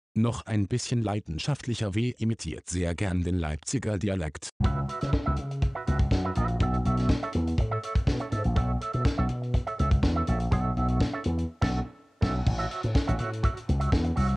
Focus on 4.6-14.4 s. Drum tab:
CC |----------------|----------------|----------------|---------x----x-|
HH |x-xx--xxx-xx--xx|xxxx-xxxx-xx-xxx|x-xx--xxxxxx--xx|x-xx--xx--------|
SD |---oo-------o---|---oo-------o---|----o-------o---|----o----o----o-|
BD |o---o---o--oo---|o---o---o--oo---|o---o---o--oo---|o---o----o----o-|

CC |x---------------|
HH |-xxx-xxxxxxx-xox|
SD |----o-------o---|
BD |o---o---o---o---|